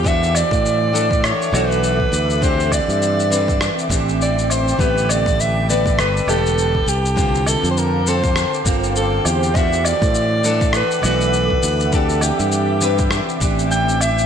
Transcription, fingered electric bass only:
X:1
M:4/4
L:1/16
Q:"Swing 16ths" 1/4=101
K:Edor
V:1 name="Fingered electric bass" clef=bass
E,,2 z A,,4- A,, z2 B,,,3 z D,,2- | D,,2 z G,,4- G,, z2 A,,,4- A,,, z | A,,,8 G,,, z E,,,3 z =C,,2- | =C,,2 z =F,,4- F,, z2 G,,,3 z E,,2- |
E,,2 z A,,4- A,, z2 B,,,3 z D,,2- | D,,2 z G,,4- G,, z2 A,,,4- A,,, z |]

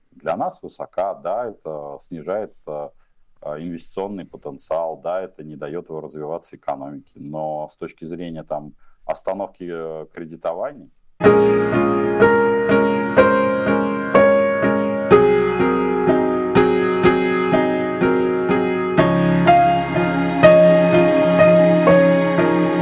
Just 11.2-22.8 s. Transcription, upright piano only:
X:1
M:4/4
L:1/8
Q:1/4=62
K:Db
V:1 name="Upright piano"
[A,DB] [A,DF] [A,DB] [A,DB] [A,DB] [A,DB] [A,DB] [A,DB] | [G,CA] [G,CB] [G,CE] [G,CA] [G,CA] [G,CE] [G,CB] [G,CA] | [F,Ed] [F,Ee] [F,EF] [F,Ed] [F,EF] [F,EF] [F,Ed] [F,EB] |]
V:2 name="Upright piano" clef=bass
[B,,,B,,]8 | [C,,C,]8 | [D,,D,]8 |]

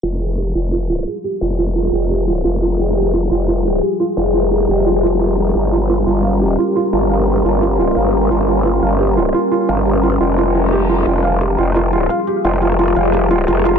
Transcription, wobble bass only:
X:1
M:4/4
L:1/8
Q:1/4=174
K:Fm
V:1 name="Wobble bass" clef=bass
F,,,3 F,,,3 z2 | F,,,3 F,,,3 F,,,2 | F,,,3 F,,,3 z2 | F,,,3 F,,,4- F,,, |
G,,,3 G,,,3 z2 | G,,,3 G,,,3 G,,,2 | G,,,3 G,,,3 z2 | G,,,3 F,,,4- F,,, |
F,,,3 F,,,3 z2 | F,,,3 F,,,3 F,,,2 |]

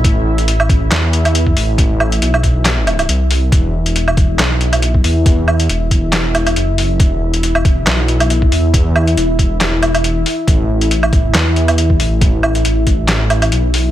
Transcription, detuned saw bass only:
X:1
M:4/4
L:1/8
Q:"Swing 16ths" 1/4=138
K:Ador
V:1 name="Detuned saw bass" clef=bass
A,,,4 E,,3 A,,,- | A,,,2 B,,,4 C,,2 | E,,,4 B,,,3 E,,- | E,,2 E,,,4 F,,,2 |
E,,,4 B,,,3 E,,- | E,,2 E,,,2 E,,,3 z | A,,,4 E,,3 A,,,- | A,,,2 A,,,4 B,,,2 |]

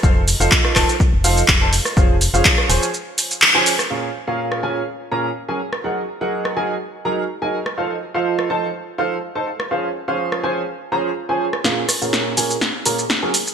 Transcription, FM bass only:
X:1
M:4/4
L:1/16
Q:1/4=124
K:Bbm
V:1 name="FM bass" clef=bass
F,,,3 F,,, z2 E,,, z2 F,,,3 F,,,3 z | F,,,3 F,,, z2 E,,, z8 z | z16 | z16 |
z16 | z16 | z16 |]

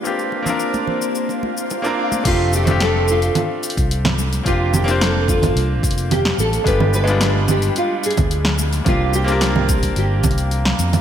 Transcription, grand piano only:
X:1
M:4/4
L:1/16
Q:1/4=109
K:F
V:1 name="Grand piano"
[B,CDFG]3 [B,CDFB]8- [B,CDFB]2 [B,CDFB]3 | [A,CDFG]3 [A,CDFG]12- [A,CDFG] | [B,CDFG]3 [B,CDFc]12- [B,CDFc] | [_A,=B,DFG]3 [G,A,B,DF]12- [G,A,B,DF] |
[B,CDFG]3 [B,CDFB]12- [B,CDFB] |]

